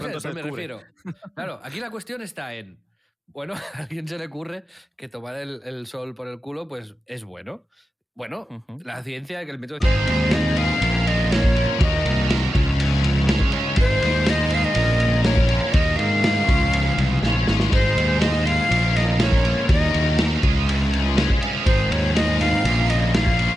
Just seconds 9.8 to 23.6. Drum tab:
RD |x-x-x-x-x-x-x-x-|x-x-x-x-x-x-x-x-|x-x-x-x-x-x-x-x-|x-x-x-x-x-x-----|
SD |----o-------o---|----o-------o---|--o-o-------o---|----o-------o-oo|
BD |o------------o--|o-----o------o--|o------------o--|o-----o---------|

RD |x-x-x-x-x-x-x-x-|x-x-x-x-x-x-x-x-|x-x-x-x-x-x-x-x-|
SD |----o-----o-o---|----o-------o---|----o-o-----o---|
BD |o------------o--|o-----o------o--|o------------o--|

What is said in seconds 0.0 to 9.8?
de puede ser, se me refiero. Claro, aquí la cuestión está en... Bueno, a alguien se le ocurre que tomar el, el sol por el culo, pues es bueno. Bueno, la ciencia, que el método